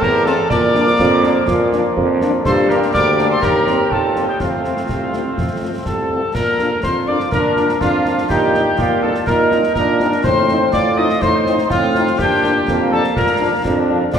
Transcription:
Already playing: trombone section E3 C4
0.01 tuba E2, woodwind section G4, cornet A#4, piccolo A#5, concert bass drum
0.25 french horn section E3 C4, woodwind section F4, cornet A4, piccolo A5, snare
0.50 tuba A#2, trombone section F3 A#3, woodwind section A#4, cornet D5, piccolo D6, concert bass drum, snare, crash
0.75 french horn section F3 A#3 D4, snare
0.87 snare
0.99 tuba F2, concert bass drum, snare
1.23 french horn section F3 A#3 D4, snare
1.48 tuba A#2, concert bass drum, snare
1.72 french horn section F3 A#3 D4, snare
1.97 tuba F2, concert bass drum
2.21 french horn section F3 A#3 D4, snare
2.45 tuba G2, trombone section G3 A#3, woodwind section A4, cornet C5, piccolo C6, concert bass drum, snare, crash
2.69 french horn section G3 A#3 D4, woodwind section G4, cornet A#4, piccolo A#5, snare
2.82 snare
2.93 tuba D2, woodwind section A#4, cornet D5, piccolo D6, concert bass drum, snare
3.18 french horn section G3 A#3 D4, snare
3.30 woodwind section A4, cornet C5, piccolo C6
3.41 tuba D#2, trombone section C4, woodwind section G4, cornet A#4, piccolo A#5, concert bass drum, snare
3.67 french horn section G3 A#3 C4, snare
3.91 tuba D#2, woodwind section F4, cornet A4, piccolo A5, concert bass drum
4.15 french horn section G3 A#3 C4, snare
4.28 woodwind section D#4, cornet G4, piccolo G5
4.40 tuba F2, trombone section A3 C4, woodwind section C4, cornet F4, piccolo F5, concert bass drum, snare, crash
4.64 french horn section F3 A3 C4, snare
4.77 snare
4.89 tuba C2, concert bass drum, snare
5.13 french horn section F3 A3 C4, snare
5.37 tuba F2, concert bass drum, snare
5.62 french horn section F3 A3 C4
5.85 tuba C2, cornet A4, woodwind section A4, piccolo A5, concert bass drum, snare
6.11 french horn section F3 A3 C4
6.34 tuba A#2, cornet A#4, woodwind section A#4, piccolo A#5, concert bass drum, snare, crash
6.59 french horn section F3 A#3 D4, snare
6.83 tuba F2, trombone section F4, cornet C5, woodwind section C5, piccolo C6, concert bass drum, snare
7.07 french horn section F3 A#3 D4, cornet D5, woodwind section D5, piccolo D6
7.20 snare
7.31 tuba A#2, trombone section D4, cornet A#4, woodwind section A#4, piccolo A#5, concert bass drum, snare
7.56 french horn section F3 A#3 D4, snare
7.69 snare
7.80 tuba F2, trombone section D4, woodwind section F4, cornet F4, piccolo F5, concert bass drum, snare
8.05 french horn section F3 A#3 D4, snare
8.18 snare
8.29 tuba A#2, trombone section D#4, cornet G4, woodwind section G4, piccolo G5, concert bass drum, snare, crash
8.54 french horn section G3 C4 D#4, snare
8.78 tuba A#2, trombone section F4, concert bass drum, snare
9.02 french horn section G3 C4 D#4, woodwind section A4, cornet A4, piccolo A5
9.15 snare
9.26 tuba A#2, trombone section D#4, cornet A#4, woodwind section A#4, piccolo A#5, concert bass drum, snare
9.51 french horn section G3 C4 D#4, snare
9.63 snare
9.75 tuba A#2, trombone section D4, cornet A#4, woodwind section A#4, piccolo A#5, concert bass drum, snare
9.99 french horn section G3 C4 D#4, snare
10.12 snare
10.23 tuba A2, trombone section C4, woodwind section C5, cornet C5, piccolo C6, concert bass drum, snare, crash
10.48 french horn section F3 C4 D#4, snare
10.72 tuba A2, trombone section F4, woodwind section D5, cornet D5, piccolo D6, concert bass drum, snare
10.97 french horn section F3 C4 D#4, woodwind section D#5, cornet D#5, piccolo D#6
11.10 snare
11.22 tuba A2, trombone section D#4, woodwind section C5, cornet C5, piccolo C6, concert bass drum, snare
11.46 french horn section F3 C4 D#4, snare
11.58 snare
11.70 tuba A2, trombone section C4, woodwind section F4, cornet F4, piccolo F5, concert bass drum, snare
11.94 french horn section F3 C4 D#4, snare
12.07 snare
12.18 tuba A#2, trombone section D4, cornet G4, woodwind section G4, piccolo G5, concert bass drum, snare, crash
12.43 french horn section F3 A#3 D4, snare
12.67 tuba F2, trombone section A#3, concert bass drum, snare
12.92 french horn section F3 A#3 D4, woodwind section A4, cornet A4, piccolo A5
13.04 snare
13.16 tuba A#2, cornet A#4, woodwind section A#4, piccolo A#5, concert bass drum, snare
13.40 french horn section F3 A#3 D4
13.65 tuba F2, trombone section D4, concert bass drum, snare
13.89 french horn section F3 A#3 D4
14.13 tuba F2, trombone section F4, woodwind section D5, cornet D5, piccolo D6, concert bass drum, snare, crash

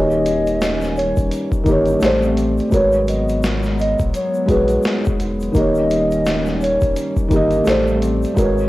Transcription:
Already playing: sub bass D#1, felt piano D#3 A#3 B4 C#5 G#5, analog synth pad D#3 G3 C#4, soft synth lead D#5
0.00 felt piano G4
0.11 shaker
0.26 closed hi-hat, shaker
0.46 closed hi-hat, shaker
0.61 snare, closed hi-hat, shaker
0.81 snare, shaker
0.96 soft synth lead C#5, closed hi-hat, shaker
1.16 sub bass D#1, kick, closed hi-hat, shaker
1.31 closed hi-hat, shaker
1.52 kick, shaker
1.63 sub bass G1, felt piano D#3 A#3, kick, closed hi-hat, shaker
1.69 felt piano G4 C#5
1.86 closed hi-hat, shaker
1.99 sub bass A1, felt piano A3 G4 A4, analog synth pad A3 C4, snare, shaker
2.03 soft synth lead C5, felt piano C5 D5, closed hi-hat
2.22 shaker
2.37 closed hi-hat, shaker
2.57 closed hi-hat, shaker
2.70 sub bass G#1, analog synth pad F#3 G#3 B3, felt piano G#3 F#4 A#4, kick, shaker
2.74 felt piano B4 C#5, soft synth lead C#5, closed hi-hat
2.92 shaker
3.08 soft synth lead D#5, closed hi-hat, shaker
3.28 closed hi-hat, shaker
3.43 snare, closed hi-hat, shaker
3.63 snare, shaker
3.79 soft synth lead D#5, closed hi-hat, shaker
3.99 sub bass B1, kick, closed hi-hat, shaker
4.14 soft synth lead C#5, closed hi-hat, shaker
4.34 shaker
4.46 sub bass A#1, felt piano G#3 F#4 G#4, kick, closed hi-hat, shaker
4.51 soft synth lead B4, felt piano B4 C#5
4.68 closed hi-hat, shaker
4.83 soft synth lead G#4, snare, shaker
4.87 closed hi-hat
5.05 kick, shaker
5.20 sub bass E1, closed hi-hat, shaker
5.40 closed hi-hat, shaker
5.52 sub bass D#1, felt piano D#3 A#3, analog synth pad D#3 G3 C#4, kick, shaker
5.56 felt piano G4 C#5, soft synth lead D#5, closed hi-hat
5.75 shaker
5.90 closed hi-hat, shaker
6.11 closed hi-hat, shaker
6.25 snare, closed hi-hat, shaker
6.46 snare, shaker
6.61 soft synth lead C#5, closed hi-hat, shaker
6.81 sub bass D#1, kick, closed hi-hat, shaker
6.96 closed hi-hat, shaker
7.17 kick, shaker
7.28 sub bass G1, felt piano D#3 A#3, kick, closed hi-hat, shaker
7.33 felt piano G4 D#5
7.51 closed hi-hat, shaker
7.64 sub bass A1, analog synth pad G3 A3 C4, felt piano A3 G4 A4, snare, shaker
7.68 soft synth lead C5, felt piano C5 D5, closed hi-hat
7.87 shaker
8.02 closed hi-hat, shaker
8.22 closed hi-hat, shaker
8.34 sub bass G#1, analog synth pad F#3 G#3 B3, felt piano G#3 F#4 A#4, kick, shaker
8.38 felt piano B4 C#5, soft synth lead C#5, closed hi-hat
8.58 shaker

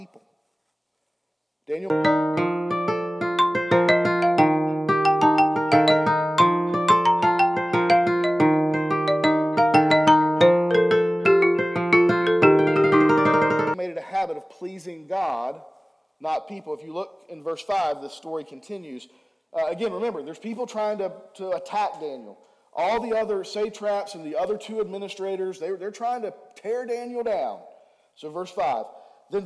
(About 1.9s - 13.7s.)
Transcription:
Already playing: kora D#3 D#4 G4 A#4 A5, balafon A#4
2.04 kora D#4, balafon D5
2.37 kora F3
2.71 kora D5
2.88 kora A4
3.21 kora F4
3.39 balafon C6
3.55 kora C5
3.71 kora F3 A#4, balafon C5
3.88 kora C5, balafon D#5
4.05 kora F4
4.22 balafon F5
4.38 kora D#3, balafon G5
4.89 kora G4
5.05 balafon G5
5.21 kora D#4, balafon A5
5.38 balafon G5
5.56 kora A#4
5.72 kora D#3 A4, balafon F5
5.88 kora A#4, balafon D#5
6.06 kora D#4
6.38 kora F3, balafon C6
6.74 kora D5
6.89 kora A4, balafon C6
7.05 balafon A#5
7.23 kora F4, balafon A5
7.39 balafon G5
7.56 kora C5
7.73 kora F3 A#4
7.90 kora C5, balafon F5
8.07 kora F4
8.24 balafon D#5
8.40 kora D#3
8.74 kora C5
8.90 kora G4
9.08 balafon D5
9.23 kora D#4, balafon D#5
9.57 kora A#4, balafon F5
9.74 kora D#3 A4, balafon G5
9.90 kora A#4, balafon D#5
10.07 kora D#4, balafon A#5
10.41 kora F3, balafon C5
10.71 balafon A4 A#4, kora C5
10.91 kora A4, balafon A4
11.25 kora F4, balafon G4
11.42 balafon F4
11.58 kora C5
11.76 kora F3
11.93 balafon F4, kora A4
12.09 kora F4 C5
12.27 balafon A4
12.42 kora D#3, balafon G4
12.59 kora G5
12.67 kora F5
12.76 balafon G4, kora D#5
12.84 kora F5
12.92 balafon D#4, kora G4 D#5
13.00 kora C5
13.09 kora A#4
13.17 kora D5
13.25 kora D#4 C5
13.34 kora A#4
13.41 kora C5
13.50 kora A#4
13.59 kora A4
13.67 kora A#4

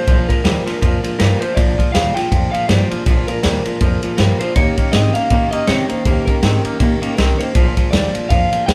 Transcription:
Already playing: clean electric guitar C5
0.07 upright bass A#1, steel-string acoustic guitar A#2 F3 G#3 D4 F4, clean electric guitar A#2 F3, kick, ride
0.28 clean electric guitar A#2 F3 A#4, steel-string acoustic guitar G#3 D4 F4, kick, ride
0.44 upright bass D#2, clean electric guitar A#2 G3, steel-string acoustic guitar A#2 F3 G#3 D4 F4, snare, ride
0.66 clean electric guitar A#2 F3, steel-string acoustic guitar G#3 D4 F4, muted upright bass stroke, snare, ride
0.81 upright bass F2, clean electric guitar A#2 F3, steel-string acoustic guitar F3 G#3 D4 F4, kick, ride
1.03 clean electric guitar A#2 F3, steel-string acoustic guitar G#3 D4 F4, muted upright bass stroke, ride
1.19 upright bass G2, clean electric guitar A#2 G3 A#4, steel-string acoustic guitar A#2 F3 G#3 D4 F4, snare, ride
1.40 clean electric guitar A#2 F3 C5, steel-string acoustic guitar G#3 D4 F4, muted upright bass stroke, ride
1.55 upright bass A#1, clean electric guitar A#2 F3 D5, steel-string acoustic guitar A#2 F3 G#3 D4 F4, kick, ride
1.78 clean electric guitar A#2 F3, steel-string acoustic guitar G#3 D4 F4, kick, ride
1.92 upright bass D#2, clean electric guitar A#2 G3 F5, steel-string acoustic guitar A#2 F3 G#3 D4 F4, snare, ride
2.14 clean electric guitar A#2 F3 G5, steel-string acoustic guitar G#3 D4 F4, snare, ride
2.31 upright bass F2, clean electric guitar A#2 F3, steel-string acoustic guitar F3 G#3 D4 F4, kick, ride
2.51 clean electric guitar A#2 F3 F5, steel-string acoustic guitar D4 F4, muted upright bass stroke, ride
2.56 steel-string acoustic guitar G#3
2.67 upright bass G2, clean electric guitar A#2 G3 D5, steel-string acoustic guitar A#2 F3 G#3 D4 F4, snare, ride
2.89 clean electric guitar A#2 F3 C5, steel-string acoustic guitar G#3 D4 F4, muted upright bass stroke, ride
3.06 upright bass A#1, clean electric guitar A#2 F3, steel-string acoustic guitar A#2 F3 G#3 D4 F4, kick, ride
3.27 clean electric guitar A#2 F3 A#4, steel-string acoustic guitar G#3 D4 F4, muted upright bass stroke, ride
3.43 upright bass D#2, clean electric guitar A#2 G3, steel-string acoustic guitar A#2 F3 G#3 D4 F4, snare, ride
3.65 clean electric guitar A#2 F3, steel-string acoustic guitar G#3 D4 F4, muted upright bass stroke, ride
3.80 upright bass F2, clean electric guitar A#2 F3, steel-string acoustic guitar F3 G#3 D4 F4, kick, ride
4.02 clean electric guitar A#2 F3, steel-string acoustic guitar G#3 D4 F4, muted upright bass stroke, ride
4.17 upright bass G2, steel-string acoustic guitar A#2 F3 G#3 D4 F4, clean electric guitar A#2 G3 A#4, snare, ride
4.40 clean electric guitar A#2 F3 C5, steel-string acoustic guitar G#3 D4 F4, muted upright bass stroke, ride
4.56 upright bass D#2, steel-string acoustic guitar D#3 A#3 C#4 G4, clean electric guitar D#3 A#3 C#5, kick, ride
4.78 clean electric guitar D#3 A#3, steel-string acoustic guitar A#3 C#4 G4, kick, ride
4.92 upright bass G#2, steel-string acoustic guitar D#3 A#3 C#4 G4, clean electric guitar D#3 C4 D#5, snare, ride
5.14 clean electric guitar D#3 A#3 F5, steel-string acoustic guitar A#3 C#4 G4, muted upright bass stroke, ride
5.30 upright bass A#2, clean electric guitar D#3 A#3, steel-string acoustic guitar D#3 A#3 C#4 G4, kick, ride
5.51 clean electric guitar D#3 A#3 D#5, steel-string acoustic guitar A#3 C#4 G4, muted upright bass stroke, ride
5.67 upright bass C3, clean electric guitar D#3 C4 C#5, steel-string acoustic guitar D#3 A#3 C#4 G4, snare, ride
5.89 clean electric guitar D#3 A#3 C5, steel-string acoustic guitar A#3 C#4 G4, muted upright bass stroke, ride
6.05 upright bass D#2, clean electric guitar D#3 A#3, steel-string acoustic guitar D#3 A#3 C#4 G4, kick, ride
6.25 clean electric guitar D#3 A#3 A#4, steel-string acoustic guitar A#3 C#4 G4, kick, ride
6.43 upright bass G#2, steel-string acoustic guitar D#3 A#3 C#4 G4, clean electric guitar D#3 C4, snare, ride
6.65 clean electric guitar D#3 A#3, steel-string acoustic guitar A#3 C#4 G4, muted upright bass stroke, ride
6.79 upright bass A#2, clean electric guitar D#3 A#3, steel-string acoustic guitar D#3 A#3 C#4 G4, kick, ride
7.02 clean electric guitar D#3 A#3, steel-string acoustic guitar A#3 C#4 G4, muted upright bass stroke, ride
7.16 upright bass C2, steel-string acoustic guitar D#3 A#3 C#4 G4, clean electric guitar D#3 C4 A#4, snare, ride
7.38 clean electric guitar D#3 A#3 C5, steel-string acoustic guitar A#3 C#4 G4, ride
7.55 upright bass A#1, steel-string acoustic guitar A#2 F3 G#3 D4 F4, clean electric guitar A#2 F3, kick, ride
7.77 clean electric guitar A#2 F3, steel-string acoustic guitar G#3 D4 F4, kick, ride
7.91 upright bass D#2, clean electric guitar A#2 G3 D5, steel-string acoustic guitar A#2 F3 G#3 D4 F4, snare, ride
8.14 clean electric guitar A#2 F3, steel-string acoustic guitar G#3 D4 F4, muted upright bass stroke, ride
8.29 upright bass F2, clean electric guitar A#2 F3 F5, steel-string acoustic guitar F3 G#3 D4 F4, kick, ride
8.52 clean electric guitar A#2 F3, steel-string acoustic guitar G#3 D4 F4, muted upright bass stroke, ride
8.66 upright bass D#2, clean electric guitar A#2 G3 G5, steel-string acoustic guitar A#2 F3 G#3 D4 F4, snare, ride

